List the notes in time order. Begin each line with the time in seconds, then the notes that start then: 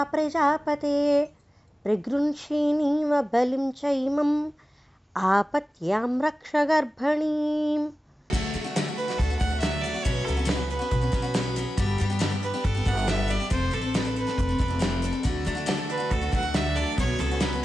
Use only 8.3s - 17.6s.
8.32 D2 D3 F#3 A3 D4 F#4, kick, crash
8.54 D3 F#3 A3 D4 F#4, closed hi-hat
8.64 A3 D4 F#4
8.76 D3 F#3 A3 D4 F#4, snare, closed hi-hat
8.88 A3 D4 F#4
8.96 B4, closed hi-hat
9.08 A3 D4 F#4, snare
9.18 D2 A4, kick, closed hi-hat
9.30 A3 D4 F#4
9.39 D2 F#3 A3 D4 F#4 F#5, kick, closed hi-hat
9.50 A3 D4 F#4
9.60 D3 F#3 A3 D4 F#4 E5, snare, closed hi-hat
9.81 F#3 D5, closed hi-hat
9.85 A3 D4 F#4
9.94 A3 D4 F#4
10.02 B1 B2 F#3 B3 C#4 F#4 C#5, kick, closed hi-hat
10.24 C#2 F#3 A4, closed hi-hat
10.28 B3 C#4 F#4
10.37 B3 C#4 F#4
10.45 B2 F#3 B3 C#4 F#4 B4, snare, closed hi-hat
10.55 B3 C#4 F#4
10.69 B4, closed hi-hat
10.79 B3 C#4 F#4
10.91 B1, kick, closed hi-hat
11.01 B3 C#4 F#4
11.12 B1 F#3 B3 C#4 F#4, kick, closed hi-hat
11.22 B3 C#4 F#4
11.34 B2 F#3 B3 C#4 F#4, snare, closed hi-hat
11.56 F#3 B3 C#4 F#4, closed hi-hat
11.77 G1 G2 D3 G3 B3 D4 G4, kick, closed hi-hat
11.98 G2 G3 B3 D4 G4, closed hi-hat
12.10 G3 B3 D4 G4
12.19 G2 D3 G3 B3 D4 G4, snare, closed hi-hat
12.30 G3 B3 D4 G4
12.43 B4, closed hi-hat
12.54 G3 B3 D4 G4
12.64 G1 A4, kick, closed hi-hat
12.75 G3 B3 D4 G4
12.85 G1 G3 B3 D4 G4 F#5, kick, closed hi-hat
12.97 G3 B3 D4 G4
13.07 G2 D3 G3 B3 D4 G4 E5, snare, closed hi-hat
13.28 G3 B3 D4 G4 D5, closed hi-hat
13.40 G3 B3 D4 G4
13.50 F1 F3 C4 D4 A4 C5, kick, closed hi-hat
13.71 A1 F3 C4 D4 A4, closed hi-hat
13.81 C4 D4 A4
13.94 F3 C4 D4 A4 B4, snare, closed hi-hat
14.05 C4 D4 A4
14.16 B4, closed hi-hat
14.27 C4 D4 A4, snare
14.38 F1, kick, closed hi-hat
14.49 C4 D4 A4
14.58 F1 F3 C4 D4 A4, kick, closed hi-hat
14.68 C4 D4 A4
14.79 F3 C4 D4 A4, snare, closed hi-hat
15.02 F3 C4 D4 A4, closed hi-hat
15.13 C4 D4 A4
15.23 D2 D3 F#3 A3 D4 F#4, kick, closed hi-hat
15.45 D3 F#3 A3 D4 F#4, closed hi-hat
15.55 A3 D4 F#4
15.66 D3 F#3 A3 D4 F#4 A4, snare, closed hi-hat
15.77 A3 D4 F#4
15.89 D4 B4, closed hi-hat
15.98 A3 D4 F#4
16.10 D2 F#4 A4, kick, closed hi-hat
16.21 A3 D4 F#4
16.32 D2 D3 F#3 A3 D4 F#4 F#5, kick, closed hi-hat
16.43 A3 D4 F#4
16.54 D3 F#3 A3 D4 F#4 E5, snare, closed hi-hat
16.75 F#3 A3 D4 F#4 A4 D5, closed hi-hat
16.97 B1 B2 F#3 B3 C#4 F#4 C#5, kick, closed hi-hat
17.19 C#2 F#3 B3 C#4 F#4 A4, closed hi-hat
17.31 B3 C#4 F#4
17.40 B2 F#3 B3 C#4 F#4 B4, snare, closed hi-hat
17.53 B3 C#4 F#4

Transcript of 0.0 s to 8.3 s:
प्रजापते प्रगृह्षिणीव बलिं चैमम् आपत्यां रक्ष गर्भणीम्